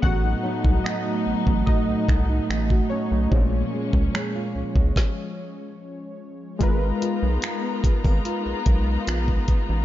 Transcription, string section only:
\new Staff \with { instrumentName = "String section" } { \time 4/4 \key gis \dorian \tempo 4 = 73 <fis b dis'>1 | <gis ais cis'>2 r2 | <gis b dis' eis' ais''>1 | }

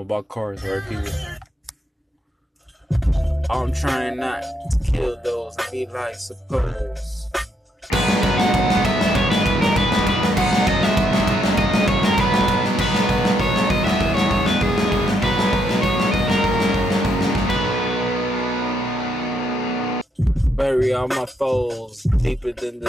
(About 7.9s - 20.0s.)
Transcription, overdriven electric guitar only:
\new Staff \with { instrumentName = "Overdriven electric guitar" } { \time 4/4 \key b \major \tempo 4 = 198 b'4 b'8 fis''4. e''4 | cis''8 b'4 ais'8 b'4 b'8. r16 | fis''4 dis''8 e''2~ e''8 | dis''4 cis''8 ais'8 b'4. r8 |
b'2 cis''4 dis''8 e''8~ | e''8 cis''4 b'8 gis'4. r8 | b'2 cis''4 dis''8 ais'8~ | ais'2. r8 b'8~ |
b'1~ | b'1 | }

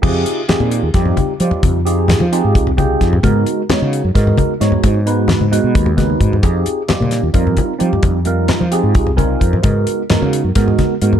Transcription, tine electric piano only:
\new Staff \with { instrumentName = "Tine electric piano" } { \time 7/8 \key aes \lydian \tempo 4 = 131 << { r2. r8 | r2 r8 g''4 | r2. r8 | r2. r8 |
r2. r8 | r2 r8 aes''8 c''8 | r2. r8 | } \\ { <c' ees' f' g' aes'>4 <c' ees' f' g' aes'>4 <g c' ees' f' g'>4 <g c' ees' f' g'>8~ | <g c' ees' f' g'>8 <c' ees' f' g' aes'>4 <c' ees' f' g' aes'>4 <c' ees' f' g' aes'>4 | <aes ces' ees' ges' bes'>4 <aes ces' ees' ges' des''>4 <aes ces' ees' ges' bes'>4 <aes ces' ees' ges' des''>8~ | <aes ces' ees' ges' des''>8 <aes ces' ees' ges' ces''>4 <aes ces' ees' ges' ces''>4 <aes ces' ees' ges' ces''>4 |
<c' ees' f' g' aes'>4 <g c' ees' f' g'>4 <g c' ees' f' bes'>4 <g c' ees' f' g'>8~ | <g c' ees' f' g'>8 <g c' ees' f' bes'>4 <c' ees' f' g' aes'>4 <g c' ees' f' bes'>4 | <aes ces' ees' ges' bes'>4 <aes ces' ees' ges' bes'>4 <aes ces' ees' ges' bes'>4 <aes ces' ees' ges' bes'>8 | } >> }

